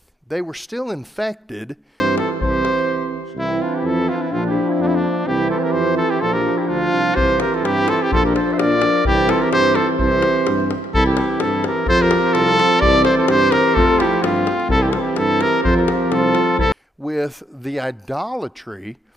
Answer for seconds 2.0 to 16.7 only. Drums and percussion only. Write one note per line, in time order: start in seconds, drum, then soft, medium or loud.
2.07 davul high soft
2.18 davul high medium
2.41 davul low medium
2.54 davul high soft
2.65 davul high medium
2.79 davul high soft
7.17 davul low medium
7.30 davul high soft
7.40 davul high medium
7.54 davul high soft
7.65 davul high medium
7.78 davul high soft
7.88 davul high medium
8.12 davul low medium
8.26 davul high soft
8.36 davul high medium
8.50 davul high soft
8.59 davul high medium
8.72 davul high soft
8.82 davul high medium
9.05 davul low medium
9.18 davul high soft
9.29 davul high medium
9.42 davul high soft
9.53 davul high medium
9.65 davul high soft
9.75 davul high medium
9.99 davul low medium
10.12 davul high soft
10.22 davul high medium
10.36 davul high soft
10.47 davul high medium
10.60 davul high soft
10.71 davul high medium
10.84 davul high soft
10.94 davul low medium
11.06 davul high soft
11.17 davul high medium
11.40 davul high medium
11.64 davul high medium
11.86 davul low medium
12.01 davul high soft
12.11 davul high medium
12.35 davul high medium
12.59 davul high medium
12.82 davul low medium
12.95 davul high soft
13.05 davul high medium
13.28 davul high medium
13.52 davul high medium
13.77 davul low medium
14.00 davul high medium
14.13 davul high soft
14.24 davul high medium
14.36 davul high soft
14.47 davul high medium
14.60 davul high soft
14.69 davul low medium
14.83 davul high soft
14.93 davul high medium
15.16 davul high medium
15.41 davul high medium
15.65 davul low medium
15.78 davul high soft
15.88 davul high medium
16.12 davul high medium
16.35 davul high medium
16.59 davul low medium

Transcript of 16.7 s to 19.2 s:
with the idolatry